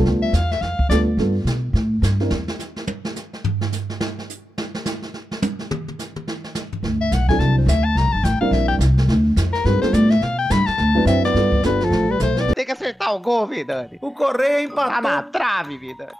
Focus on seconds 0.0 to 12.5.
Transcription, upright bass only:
0, 0, Header, 1, 3, 480
1, 0, Start_track
1, 0, Tempo, 282353
1, 90, Time_signature, 4, 2, 24, 8
1, 21308, End_track
2, 0, Start_track
2, 0, Title_t, "Upright bass"
2, 0, Program_c, 0, 32
2, 68, Note_on_c, 0, 38, 80
2, 545, Note_off_c, 0, 38, 0
2, 555, Note_on_c, 0, 40, 80
2, 1028, Note_off_c, 0, 40, 0
2, 1036, Note_on_c, 0, 41, 74
2, 1311, Note_off_c, 0, 41, 0
2, 1514, Note_on_c, 0, 38, 80
2, 1982, Note_off_c, 0, 38, 0
2, 1992, Note_on_c, 0, 43, 76
2, 2446, Note_off_c, 0, 43, 0
2, 2456, Note_on_c, 0, 47, 79
2, 2939, Note_off_c, 0, 47, 0
2, 2946, Note_on_c, 0, 45, 83
2, 3424, Note_off_c, 0, 45, 0
2, 3433, Note_on_c, 0, 43, 87
2, 3907, Note_off_c, 0, 43, 0
2, 3921, Note_on_c, 0, 40, 72
2, 4206, Note_off_c, 0, 40, 0
2, 11606, Note_on_c, 0, 38, 72
2, 12076, Note_off_c, 0, 38, 0
2, 12096, Note_on_c, 0, 35, 79
2, 12550, Note_off_c, 0, 35, 0
2, 12560, Note_on_c, 0, 36, 85
2, 13017, Note_off_c, 0, 36, 0
2, 13027, Note_on_c, 0, 38, 89
2, 13506, Note_off_c, 0, 38, 0
2, 13522, Note_on_c, 0, 36, 77
2, 13687, Note_off_c, 0, 36, 0
2, 13687, Note_on_c, 0, 34, 57
2, 13824, Note_off_c, 0, 34, 0
2, 13835, Note_on_c, 0, 31, 71
2, 13988, Note_off_c, 0, 31, 0
2, 13998, Note_on_c, 0, 33, 93
2, 14275, Note_off_c, 0, 33, 0
2, 14468, Note_on_c, 0, 34, 80
2, 14928, Note_off_c, 0, 34, 0
2, 14938, Note_on_c, 0, 36, 86
2, 15422, Note_off_c, 0, 36, 0
2, 15439, Note_on_c, 0, 38, 82
2, 15907, Note_off_c, 0, 38, 0
2, 15917, Note_on_c, 0, 41, 91
2, 16385, Note_off_c, 0, 41, 0
2, 16395, Note_on_c, 0, 43, 82
2, 16673, Note_off_c, 0, 43, 0
2, 16878, Note_on_c, 0, 45, 95
2, 17345, Note_off_c, 0, 45, 0
2, 17355, Note_on_c, 0, 47, 77
2, 17830, Note_off_c, 0, 47, 0
2, 17851, Note_on_c, 0, 43, 95
2, 18121, Note_off_c, 0, 43, 0
2, 18329, Note_on_c, 0, 38, 78
2, 18776, Note_off_c, 0, 38, 0
2, 18786, Note_on_c, 0, 42, 91
2, 19265, Note_off_c, 0, 42, 0
2, 19279, Note_on_c, 0, 43, 76
2, 19751, Note_off_c, 0, 43, 0
2, 19773, Note_on_c, 0, 31, 77
2, 20227, Note_off_c, 0, 31, 0
2, 20237, Note_on_c, 0, 33, 81
2, 20711, Note_off_c, 0, 33, 0
2, 20741, Note_on_c, 0, 35, 82
2, 21203, Note_off_c, 0, 35, 0
2, 21211, Note_on_c, 0, 38, 78
2, 21308, Note_off_c, 0, 38, 0
2, 21308, End_track
3, 0, Start_track
3, 0, Title_t, "Muted upright bass strokes"
3, 1345, Note_on_c, 9, 29, 39
3, 1515, Note_off_c, 9, 29, 0
3, 14296, Note_on_c, 9, 29, 42
3, 14466, Note_off_c, 9, 29, 0
3, 16703, Note_on_c, 9, 29, 41
3, 16873, Note_off_c, 9, 29, 0
3, 18150, Note_on_c, 9, 29, 42
3, 18320, Note_off_c, 9, 29, 0
3, 21308, End_track
0, 0, End_of_file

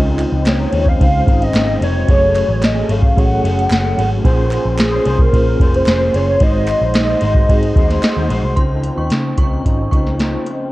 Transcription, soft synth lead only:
0, 0, Header, 1, 2, 480
1, 0, Start_track
1, 0, Key_signature, -5, "major"
1, 0, Tempo, 540541
1, 1852, Time_signature, 4, 2, 24, 8
1, 9513, End_track
2, 0, Start_track
2, 0, Title_t, "Soft synth lead"
2, 0, Program_c, 0, 80
2, 422, Note_on_c, 0, 73, 85
2, 782, Note_on_c, 0, 77, 98
2, 795, Note_off_c, 0, 73, 0
2, 898, Note_off_c, 0, 77, 0
2, 903, Note_on_c, 0, 77, 103
2, 1269, Note_on_c, 0, 75, 97
2, 1283, Note_off_c, 0, 77, 0
2, 1621, Note_off_c, 0, 75, 0
2, 1629, Note_on_c, 0, 73, 107
2, 2347, Note_on_c, 0, 75, 110
2, 2360, Note_off_c, 0, 73, 0
2, 2586, Note_on_c, 0, 77, 105
2, 2599, Note_off_c, 0, 75, 0
2, 2825, Note_on_c, 0, 78, 125
2, 2838, Note_off_c, 0, 77, 0
2, 3298, Note_off_c, 0, 78, 0
2, 3309, Note_on_c, 0, 78, 107
2, 3635, Note_off_c, 0, 78, 0
2, 4267, Note_on_c, 0, 68, 91
2, 4625, Note_on_c, 0, 70, 107
2, 4638, Note_off_c, 0, 68, 0
2, 5106, Note_on_c, 0, 72, 110
2, 5119, Note_off_c, 0, 70, 0
2, 5458, Note_off_c, 0, 72, 0
2, 5464, Note_on_c, 0, 73, 105
2, 5703, Note_on_c, 0, 75, 117
2, 5716, Note_off_c, 0, 73, 0
2, 6177, Note_off_c, 0, 75, 0
2, 6184, Note_on_c, 0, 75, 114
2, 7342, Note_off_c, 0, 75, 0
2, 9513, End_track
0, 0, End_of_file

